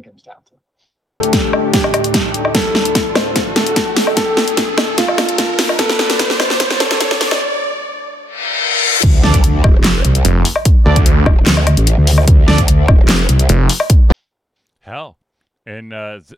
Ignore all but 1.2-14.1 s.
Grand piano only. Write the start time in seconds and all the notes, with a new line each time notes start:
Already playing: A4
1.73 G4
2.55 A4
3.15 C5
3.56 A4
4.17 A4
4.98 F4
5.79 A4
6.40 C5
6.80 A4